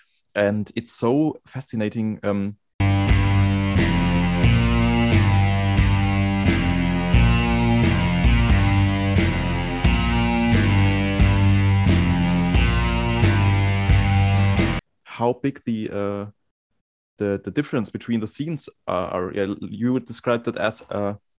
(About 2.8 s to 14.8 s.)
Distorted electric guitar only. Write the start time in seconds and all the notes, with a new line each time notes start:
Already playing: G2
3.08 G2
3.76 F2
4.43 A#2
5.11 G2
5.77 G2
6.45 F2
7.14 A#2
7.83 F2
8.24 A#2
8.48 G2
9.16 F2
9.84 A#2
10.52 G2
11.20 G2
11.86 F2
12.54 A#2
13.22 G2
13.89 G2
14.56 F2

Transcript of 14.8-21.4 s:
how big the uh, the the difference between the scenes are. You would describe that as a,